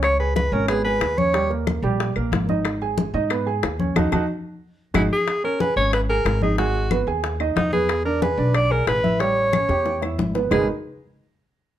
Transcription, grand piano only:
\new Staff \with { instrumentName = "Grand piano" } { \time 4/4 \key gis \minor \tempo 4 = 183 <cis' cis''>8 <gis' gis''>4 <cis' cis''>8 <b b'>8 <gis' gis''>4 <cis' cis''>8 | <g g'>8 <ais ais'>4 <g g'>4 <ais ais'>4 <dis' dis''>8~ | <dis' dis''>8 <gis' gis''>4 <dis' dis''>8 <b b'>8 <gis' gis''>4 <cis' cis''>8 | <dis' fis' a'>8 <dis' fis' a'>8 r2 <dis' fis' gis'>8 r8 |
r8 <cis' cis''>8 <gis' gis''>8 <cis' cis''>4 <gis' gis''>4 <dis' dis''>8 | <gis gis'>4 <b b'>8 <gis' gis''>4 <dis' dis''>4 <b b'>8~ | <b b'>8 <d' d''>8 <gis' gis''>8 <d' d''>4 <gis' gis''>4 <e' e''>8 | <g g'>4 <cis' cis''>8 <g' g''>4 <e' e''>4 <b b'>8 |
<gis dis' fis' gis' ais' b'>8 r2. r8 | }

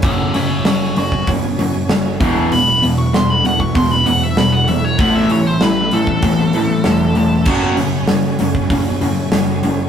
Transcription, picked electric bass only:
\new Staff \with { instrumentName = "Picked electric bass" } { \clef bass \time 4/4 \key fis \minor \tempo 4 = 97 fis,,8 fis,,8 fis,,8 fis,,8 fis,,8 fis,8 fis,,8 e,,8 | e,,8 e,,8 e,,8 e,,8 e,,8 e,8 e,,4 | a,,8 a,,8 a,,8 a,,8 a,,8 a,8 e,,4 | fis,,8 fis,,8 fis,,8 fis,,8 fis,,8 fis,8 fis,,4 | }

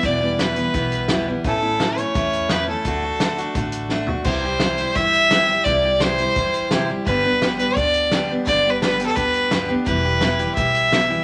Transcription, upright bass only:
\new Staff \with { instrumentName = "Upright bass" } { \clef bass \time 4/4 \key c \lydian \tempo 4 = 171 e,,2 b,,2 | a,,2 e,2 | d,2 a,,2 | c,2 g,,2 |
c,2 g,,2 | g,,2 d,2 | g,,2 d,2 | e,,2 b,,2 | }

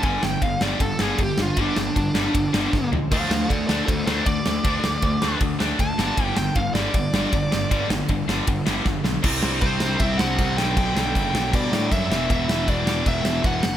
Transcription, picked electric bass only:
\new Staff \with { instrumentName = "Picked electric bass" } { \clef bass \time 4/4 \key g \lydian \tempo 4 = 156 g,,8 g,,8 g,,8 g,,8 g,,8 g,,8 g,,8 g,,8 | g,,8 g,,8 g,,8 g,,8 g,,8 g,,8 g,,8 cis,8 | d,8 d,8 d,8 d,8 d,8 d,8 d,8 d,8 | d,8 d,8 d,8 d,8 d,8 d,8 d,8 g,,8 |
g,,8 g,,8 g,,8 g,,8 g,,8 g,,8 g,,8 g,,8 | g,,8 g,,8 g,,8 g,,8 g,,8 g,,8 g,,8 b,,8 | c,8 c,8 c,4 c,8 c,8 c,8 b,,8 | b,,8 b,,8 fis,,8 b,,8 b,8 a,8 fis,8 e,,8 |
e,,8 e,,8 e,,4 e,,8 e,,8 e,,8 fis,,8 | }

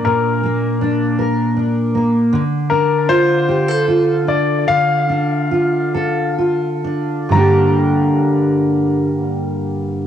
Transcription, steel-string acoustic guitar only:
\new Staff \with { instrumentName = "Steel-string acoustic guitar" } { \time 6/8 \key g \minor \tempo 4. = 49 <bes, bes d' bes'>8 bes8 d'8 bes'8 d'8 bes8 | d8 d'8 f'8 g'16 a'16 f'8 d'8 | d8 d'8 f'8 a'8 f'8 d'8 | <g, d g bes d' g'>2. | }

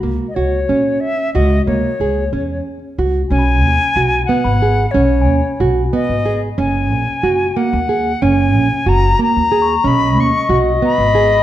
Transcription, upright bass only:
\new Staff \with { instrumentName = "Upright bass" } { \clef bass \time 5/8 \key b \major \tempo 4 = 92 cis,16 r16 cis,8 ais,8 r8 cis,8 | cis,16 r16 cis,8 e,8 r8 cis,8 | b,,8 dis,16 r16 b,,8 r16 gis,,8. | b,,8 dis,16 r16 b,,8 r16 gis,,8. |
fis,,8 ais,,16 r16 fis,,8 r16 dis,8. | fis,,8 ais,,16 r16 fis,,8 r16 dis,8. | b,,8 dis,16 r16 b,,8 r16 gis,,8. | }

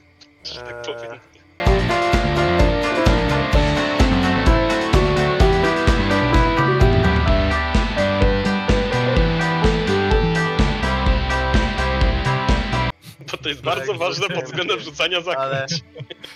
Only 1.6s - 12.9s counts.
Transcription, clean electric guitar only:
\new Staff \with { instrumentName = "Clean electric guitar" } { \time 4/4 \key g \major \tempo 4 = 128 <f a d' f'>8 <f a d' f'>8 r8 <f a d' f'>8 r8 <f a d' f'>8 r8 <f a d' f'>8 | r8 <fis a c' fis'>8 r8 <fis a c' fis'>8 r8 <fis a c' fis'>8 r8 <fis a c' fis'>8 | r8 <b d' g'>8 r8 <b d' g'>8 r8 <b d' g'>8 r8 <b d' g'>8 | r8 <b d' g'>8 r8 <b d' g'>8 r8 <b d' g'>8 r8 <b d' g'>8 |
r8 <b d' g'>8 r8 <b d' g'>8 r8 <b d' g'>8 r8 <g c' e' g'>8 | r8 <g c' e' g'>8 r8 <g c' e' g'>8 r8 <g c' e' g'>8 r8 <g c' e' g'>8 | }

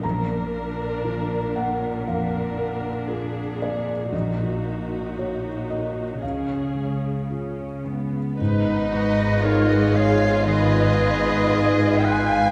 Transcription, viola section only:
\new Staff \with { instrumentName = "Viola section" } { \time 4/4 \key aes \dorian \tempo 4 = 58 << { bes'2 bes'4 aes'4 | ges'2 aes'4 des'8 ces'8 | ces''8 ces''8 aes'4 ces''8 ces''8 aes'8 f'8 | } \\ { d'2 d'2 | ees'2 des'4 r4 | r1 | } >> }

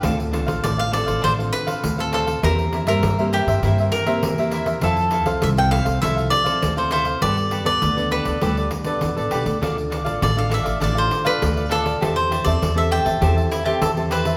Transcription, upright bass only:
\new Staff \with { instrumentName = "Upright bass" } { \clef bass \time 4/4 \key d \dorian \tempo 4 = 100 d,8. a,,16 a,,8. a,,16 a,,8 r8 d,4 | e,8. g,16 g,8. g,16 g,8 r8 e,4 | f,8. c,16 c,8. c,16 c,8 r8 d,4 | g,8. d,16 d,8. d,16 d,8 r8 e,16 a,,16 b,,16 d,16 |
d,8. a,,16 a,,8. a,,16 a,,8 r8 d,4 | e,8. e,16 e,8. e,16 e,8 r8 e,4 | }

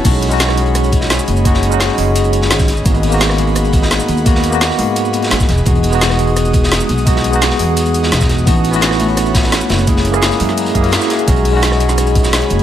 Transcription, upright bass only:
\new Staff \with { instrumentName = "Upright bass" } { \clef bass \time 4/4 \key b \major \tempo 4 = 171 b,,2. r8 fis,,8~ | fis,,4 r8 fis,,4. gis,,4 | gis,,2. r8 dis,8~ | dis,4 r8 gis,4. gis,,8 e,,8 |
e,,2. r8 b,,8~ | b,,4 r8 e,4. e,,4 | a,,2. r8 fis,,8~ | fis,,4 r8 fis,4 fis,8 r4 |
b,,2. r8 fis,,8 | }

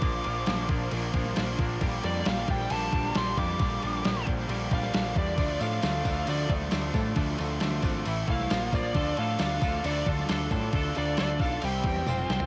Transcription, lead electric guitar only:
\new Staff \with { instrumentName = "Lead electric guitar" } { \time 4/4 \key d \minor \tempo 4 = 134 d'''4. r2 r8 | r8 d''8 f''8 g''8 a''4 c'''8 d'''8~ | d'''4. r4 f''4 d''8~ | d''8 f''4. d''8 r4. |
r2 r8 f''4 d''8~ | d''8 f''4. d''8 r4. | r8 d''8 d''8 f''8 g''2 | }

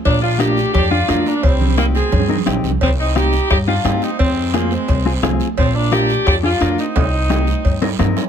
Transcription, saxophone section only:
\new Staff \with { instrumentName = "Saxophone section" } { \time 4/4 \key c \minor \tempo 4 = 174 <bes d'>8 <d' f'>8 <d' g'>4 <d' g'>8 <d' f'>4 <bes d'>8 | <g c'>4 <g bes>8 <c' aes'>4. r4 | <g c'>8 <c' ees'>8 <ees' g'>4 <ees' g'>8 <d' f'>4 <c' ees'>8 | <aes c'>4 <f bes>8 <aes c'>4. r4 |
<f c'>8 <bes d'>8 <d' g'>4 <d' g'>8 <d' f'>4 <c' ees'>8~ | <c' ees'>2. r4 | }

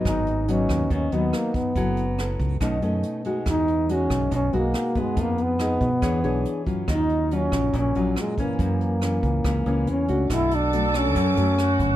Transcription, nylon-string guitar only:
\new Staff \with { instrumentName = "Nylon-string guitar" } { \time 4/4 \key ges \major \tempo 4 = 140 << { <ges b ees'>4 <ges ces' ees'>4. <ges ces' ees'>4. | <ces' fes' a'>8 r8 <ces' fes' a'>4 <a cis' dis'>8 <a cis' dis'>4 <aes dis' fis'>8~ | <aes dis' fis'>4 <gis dis' fis'>4 r8 <gis dis' fis'>4 <b dis' gis'>8~ | <b dis' gis'>4 <ces' ees' aes'>8 r8 <d' gis' cis''>8 <d' gis' cis''>4 <fis cis' f'>8~ |
<fis cis' f'>4 <ges des' f'>4. <ges des' f'>4 <fes bes des'>8~ | <fes bes des'>4 <fes bes des'>4. <fes bes des'>4 <a d' ges'>8~ | \key b \minor <a d' ges'>4 <fis a d'>4 r8 <fis a>4. | } \\ { aes,2 ees2 | ges2 b,2 | e2 b,2 | f2 e2 |
ees2 bes,2 | ges,2 des2 | b,2 fis,2 | } >> }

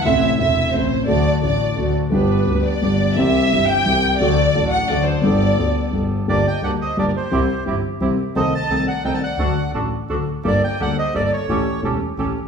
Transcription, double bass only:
\new Staff \with { instrumentName = "Double bass" } { \clef bass \time 3/4 \key g \major \tempo 4 = 173 a,,4 e,,4 a,,4 | d,4 a,,4 d,4 | g,,4 d,4 g,,4 | c,4 g,,4 c,4 |
d,4 a,,4 d,4 | g,,4 d,4 g,,4 | \key g \minor g,,8 r8 d,8 r8 g,,8 r8 | c,8 r8 g,,8 r8 c,8 r8 |
c,8 r8 c,8 r8 c,8 r8 | d,8 r8 a,,8 r8 d,8 r8 | g,,8 r8 d,8 r8 g,,8 r8 | a,,8 r8 e,,8 r8 a,,8 r8 | }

